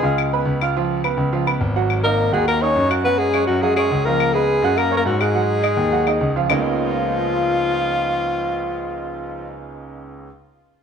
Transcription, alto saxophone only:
Already playing: G#4
2.04 A#4
2.33 G#4
2.48 A#4
2.62 C#5
3.04 B4
3.18 G#4
3.47 F#4
3.62 G#4
3.76 G#4
4.05 A#4
4.34 G#4
4.78 A#4
4.97 A#4
5.06 F#4
5.21 G#4
6.50 F4

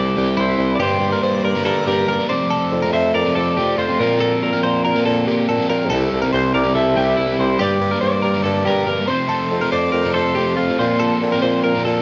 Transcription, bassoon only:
Already playing: C2
0.17 C2
0.38 C2
0.58 C2
0.79 G2
1.00 G2
1.22 G2
1.44 G2
1.65 G2
1.86 G2
2.07 G2
2.72 F2
2.93 F2
3.14 F2
3.36 F2
3.56 F2
3.78 F2
4.00 A#2
4.42 A#2
4.64 A#2
4.85 A#2
5.06 A#2
5.27 A#2
5.49 A#2
5.70 A#2
5.91 C2
6.12 C2
6.34 C2
6.54 C2
6.75 C2
6.97 C2
7.18 C2
7.38 C2
7.60 G2
7.80 G2
8.02 G2
8.23 G2
8.44 G2
8.65 G2
8.87 G2
9.51 F2
9.72 F2
9.93 F2
10.15 F2
10.36 F2
10.57 F2
10.79 A#2
11.21 A#2
11.43 A#2
11.64 A#2
11.86 A#2

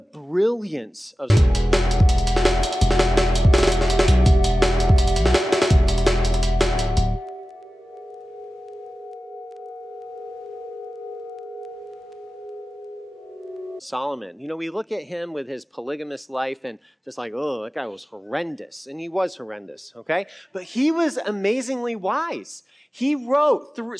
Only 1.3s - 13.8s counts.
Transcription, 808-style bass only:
1.37 E1
2.81 E1
4.08 B1
4.26 E1
5.16 B1
5.70 E1
6.70 D1
6.97 D1

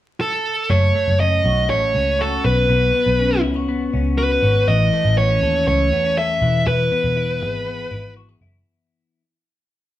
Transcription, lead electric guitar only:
0.21 A4
0.70 C#5
1.20 D#5
1.70 C#5
2.21 A4
2.46 B4
4.18 B4
4.68 D#5
5.18 C#5
5.68 C#5
6.18 E5
6.68 B4

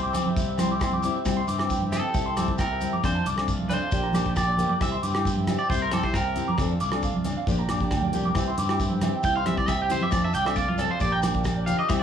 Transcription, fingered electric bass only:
Already playing: C2
0.37 C2
1.26 C2
1.48 G2
2.14 C2
3.04 F2
3.25 C2
3.92 A#1
4.81 C2
5.04 G2
5.70 C2
6.58 F2
6.82 C2
7.47 A#1
7.92 D2
8.14 C2
8.36 C2
8.58 G2
9.24 C2
10.13 F2
10.35 C2
11.01 A#1
11.90 C2

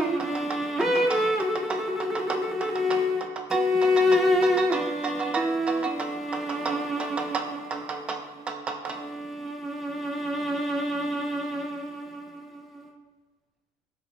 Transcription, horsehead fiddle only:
Already playing: D4
0.21 D4
0.81 B4
1.10 A4
1.41 F#4
1.49 A4
1.56 F#4
1.63 A4
1.71 F#4
1.79 A4
1.88 F#4
1.96 A4
2.02 F#4
2.11 A4
2.18 F#4
2.27 A4
2.33 F#4
2.42 A4
2.51 F#4
2.61 A4
2.69 F#4
3.50 F#4
4.74 D4
5.36 E4
5.85 D4
8.89 D4

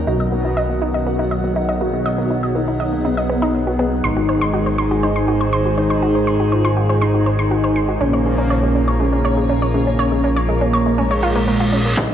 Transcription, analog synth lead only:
0.07 F#4
1.06 F#4
1.81 F#4
2.55 D#4
3.05 B3
4.04 D#4
5.03 D#4
5.78 D#4
6.52 F4
7.02 D#4
8.01 C#4
9.00 C#4
9.74 C#4
10.48 A#3
10.98 G#3
11.97 D#4

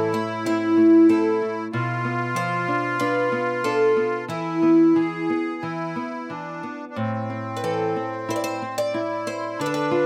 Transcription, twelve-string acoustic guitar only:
Already playing: A4
0.14 E4
0.46 E4
1.09 A4
2.36 C5
3.00 B4
3.64 A4
4.30 E4
7.57 B4
7.64 A4
8.30 C5
8.36 D5
8.44 C5
8.78 D5
9.27 C5
9.61 B4
9.66 A4
9.74 B4

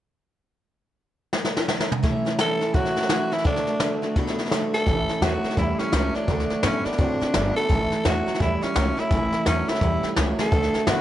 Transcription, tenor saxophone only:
2.41 A4
2.74 F#4
3.33 E4
3.46 D4
4.74 A4
5.23 F#4
5.58 E4
5.79 C#4
6.15 D4
6.65 C#4
6.85 D4
7.57 A4
8.06 F#4
8.41 E4
8.63 C#4
9.00 E4
9.47 C#4
9.69 E4
10.41 A4
10.89 F#4

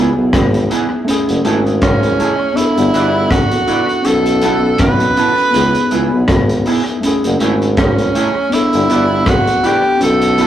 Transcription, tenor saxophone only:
1.82 C#4
2.56 E4
3.31 F#4
4.05 A4
4.80 B4
7.79 C#4
8.54 E4
9.28 F#4
9.66 G4
10.03 A4

